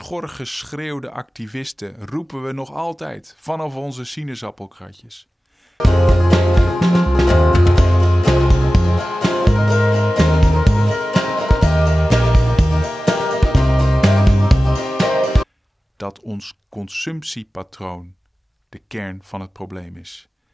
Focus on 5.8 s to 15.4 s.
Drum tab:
CC |----------------|x-x-x-x-x-x-x-x-|x-x-x-x-x-x-x-x-|x-x-x-x-x-x-x-x-|
HH |o-o-o-o---------|----------------|----------------|----------------|
SD |----o---oo-o----|----oo------o---|----oo------oo--|----oo------oo--|
T2 |------------o---|----------------|----------------|----------------|
FT |--------------oo|----------------|----------------|----------------|
BD |o-o---o---------|o-----o-o-----o-|------o-o------o|o-----o-o------o|

CC |x-x-x-x-x-x-x-x-|
HH |----------------|
SD |----oo------o---|
T2 |----------------|
FT |----------------|
BD |o-----o-o------o|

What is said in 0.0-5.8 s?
schor geschreeuwde activisten roepen we nog altijd vanaf onze sinaasappelkratjes